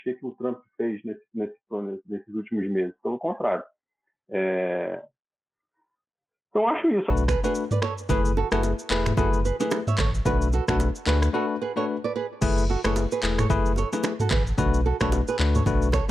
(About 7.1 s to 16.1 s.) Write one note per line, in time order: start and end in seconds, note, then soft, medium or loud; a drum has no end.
7.10 7.36 B1 loud
7.10 7.22 A3 medium
7.10 7.23 D4 medium
7.10 7.23 F#4 medium
7.10 7.23 B4 medium
7.17 shaker soft
7.28 7.39 G#4 medium
7.28 7.38 B4 medium
7.28 finger snap medium
7.28 kick medium
7.28 cross-stick medium
7.28 shaker medium
7.44 7.63 A3 medium
7.44 7.63 D4 medium
7.44 7.63 F#4 medium
7.44 7.52 G#4 medium
7.44 7.63 B4 medium
7.44 7.51 B4 medium
7.44 shaker medium
7.55 shaker medium
7.71 7.79 B4 medium
7.71 7.78 D5 medium
7.71 mid tom loud
7.71 shaker medium
7.82 7.93 A4 medium
7.82 7.93 C#5 medium
7.82 finger snap medium
7.82 cross-stick loud
7.98 shaker medium
8.09 8.44 F#1 loud
8.09 8.31 A3 medium
8.09 8.31 E4 medium
8.09 8.31 G#4 medium
8.09 8.20 G#4 medium
8.09 8.31 B4 loud
8.09 8.20 B4 medium
8.09 kick loud
8.09 low conga medium
8.09 shaker medium
8.25 shaker medium
8.37 8.47 F#4 medium
8.37 8.47 A4 medium
8.37 low bongo medium
8.52 8.74 F#1 loud
8.52 8.71 A3 medium
8.52 8.71 E4 medium
8.52 8.60 F#4 medium
8.52 8.71 G#4 medium
8.52 8.60 A4 medium
8.52 8.71 B4 medium
8.52 finger snap medium
8.52 cross-stick loud
8.52 shaker medium
8.63 high bongo medium
8.63 shaker medium
8.79 shaker medium
8.90 9.12 E1 loud
8.90 9.12 A3 medium
8.90 9.12 E4 medium
8.90 9.12 G#4 medium
8.90 9.01 G#4 medium
8.90 9.12 B4 medium
8.90 9.01 B4 medium
8.90 clap loud
9.06 finger snap medium
9.06 cross-stick medium
9.06 mid tom medium
9.06 high bongo medium
9.06 shaker medium
9.17 9.52 F#1 loud
9.17 9.39 A3 medium
9.17 9.39 E4 medium
9.17 9.28 F#4 medium
9.17 9.39 G#4 medium
9.17 9.28 A4 medium
9.17 9.39 B4 loud
9.17 kick loud
9.17 low conga medium
9.17 shaker medium
9.33 shaker soft
9.45 9.55 G#4 medium
9.45 9.55 B4 medium
9.45 shaker medium
9.60 9.79 A3 medium
9.60 9.79 E4 medium
9.60 9.80 G#4 medium
9.60 9.68 G#4 medium
9.60 9.80 B4 medium
9.60 9.68 B4 medium
9.60 low bongo medium
9.60 shaker medium
9.71 finger snap medium
9.71 cross-stick medium
9.71 high bongo medium
9.71 low bongo medium
9.71 shaker medium
9.87 9.95 C#5 medium
9.87 9.95 E5 medium
9.87 mid tom medium
9.87 shaker medium
9.98 10.21 A1 loud
9.98 10.09 A4 medium
9.98 10.09 C#5 medium
9.98 finger snap medium
9.98 kick loud
9.98 cross-stick loud
9.98 clap loud
9.98 low conga medium
10.14 shaker medium
10.25 10.61 B1 loud
10.25 10.47 A3 medium
10.25 10.47 D4 medium
10.25 10.47 F#4 medium
10.25 10.36 F#4 medium
10.25 10.47 B4 loud
10.25 10.36 B4 medium
10.25 kick loud
10.25 low conga medium
10.25 shaker medium
10.42 shaker medium
10.53 10.63 F#4 medium
10.53 10.63 A4 medium
10.53 low bongo medium
10.53 shaker medium
10.68 10.90 B1 loud
10.68 10.87 A3 medium
10.68 10.88 D4 medium
10.68 10.88 F#4 medium
10.68 10.76 F#4 medium
10.68 10.76 A4 medium
10.68 10.88 B4 medium
10.68 finger snap medium
10.68 kick medium
10.68 cross-stick loud
10.68 shaker medium
10.80 high bongo medium
10.80 shaker medium
10.95 shaker medium
11.06 11.29 D2 loud
11.06 11.28 A3 medium
11.06 11.28 D4 medium
11.06 11.28 F#4 medium
11.06 11.17 G#4 medium
11.06 11.28 B4 medium
11.06 11.17 B4 medium
11.06 clap loud
11.06 shaker medium
11.22 finger snap medium
11.22 cross-stick medium
11.22 shaker medium
11.33 11.55 A3 medium
11.33 11.55 D4 medium
11.33 11.55 F#4 medium
11.33 11.45 F#4 medium
11.33 11.44 A4 medium
11.33 11.55 B4 loud
11.62 11.72 G#4 medium
11.62 11.71 B4 medium
11.76 11.96 A3 medium
11.76 11.96 D4 medium
11.76 11.96 F#4 medium
11.76 11.85 A4 medium
11.76 11.96 B4 medium
11.76 11.84 C#5 medium
12.04 12.12 B4 medium
12.04 12.11 D5 medium
12.16 12.26 G#4 medium
12.16 12.25 B4 medium
12.42 12.77 F#1 loud
12.42 12.63 A3 medium
12.42 12.63 E4 medium
12.42 12.63 G#4 medium
12.42 12.63 B4 loud
12.42 kick loud
12.42 crash loud
12.42 low conga medium
12.42 shaker medium
12.58 shaker medium
12.70 12.80 F#4 medium
12.70 12.79 A4 medium
12.84 13.07 F#1 loud
12.84 13.04 A3 medium
12.84 13.04 E4 medium
12.84 13.04 G#4 medium
12.84 12.93 A4 medium
12.84 13.04 B4 medium
12.84 12.92 C#5 medium
12.84 finger snap medium
12.84 cross-stick loud
12.84 shaker medium
12.96 high bongo medium
12.96 shaker medium
13.12 13.20 G#4 medium
13.12 13.19 B4 medium
13.12 shaker medium
13.23 13.45 E1 medium
13.23 13.44 A3 medium
13.23 13.44 E4 medium
13.23 13.44 G#4 medium
13.23 13.44 B4 medium
13.23 clap loud
13.38 13.47 A4 medium
13.38 13.46 C#5 medium
13.38 finger snap medium
13.38 cross-stick medium
13.38 mid tom medium
13.38 shaker medium
13.50 13.85 F#1 loud
13.50 13.71 A3 medium
13.50 13.71 E4 medium
13.50 13.71 G#4 medium
13.50 13.71 B4 loud
13.50 kick loud
13.50 low conga medium
13.50 shaker medium
13.66 shaker medium
13.76 13.88 A4 medium
13.76 13.87 C#5 medium
13.76 high bongo medium
13.76 shaker medium
13.92 14.12 A3 medium
13.92 14.12 E4 medium
13.92 14.12 G#4 medium
13.92 14.12 B4 medium
13.92 low bongo medium
13.92 shaker medium
14.03 finger snap medium
14.03 cross-stick medium
14.03 high bongo medium
14.03 low bongo medium
14.03 shaker medium
14.20 14.28 F#4 medium
14.20 14.27 A4 medium
14.20 mid tom medium
14.20 shaker medium
14.31 14.53 A1 medium
14.31 14.42 G#4 medium
14.31 14.41 B4 medium
14.31 finger snap medium
14.31 kick loud
14.31 cross-stick medium
14.31 clap loud
14.31 low conga medium
14.47 shaker medium
14.58 14.93 B1 loud
14.58 14.79 A3 medium
14.58 14.79 D4 medium
14.58 14.80 F#4 medium
14.58 14.80 B4 loud
14.58 kick loud
14.58 low conga medium
14.58 shaker medium
14.74 shaker medium
14.86 14.96 F#4 medium
14.86 14.95 A4 medium
15.00 15.23 B1 loud
15.00 15.20 A3 medium
15.00 15.20 D4 medium
15.00 15.20 F#4 medium
15.00 15.09 A4 medium
15.00 15.20 B4 medium
15.00 15.08 C#5 medium
15.00 finger snap medium
15.00 kick medium
15.00 cross-stick loud
15.00 shaker medium
15.12 high bongo medium
15.12 shaker medium
15.28 15.36 G#4 medium
15.28 15.35 B4 medium
15.28 shaker medium
15.39 15.61 D2 loud
15.39 15.60 A3 medium
15.39 15.61 D4 medium
15.39 15.61 F#4 medium
15.39 15.61 B4 medium
15.39 clap loud
15.55 15.63 A4 medium
15.55 15.62 C#5 medium
15.55 mid tom medium
15.55 shaker medium
15.66 16.01 B1 loud
15.66 15.87 A3 medium
15.66 15.88 D4 medium
15.66 15.88 F#4 medium
15.66 15.88 B4 loud
15.66 kick loud
15.66 low conga medium
15.66 shaker medium
15.82 shaker soft
15.92 16.04 A4 medium
15.92 16.03 C#5 medium
15.92 finger snap medium
15.92 kick medium
15.92 cross-stick loud
15.92 high bongo medium
15.92 shaker medium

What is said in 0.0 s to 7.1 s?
O que, que o Trump fez nesse, nesse, nesses últimos meses? Pelo contrário. É... Então, acho isso.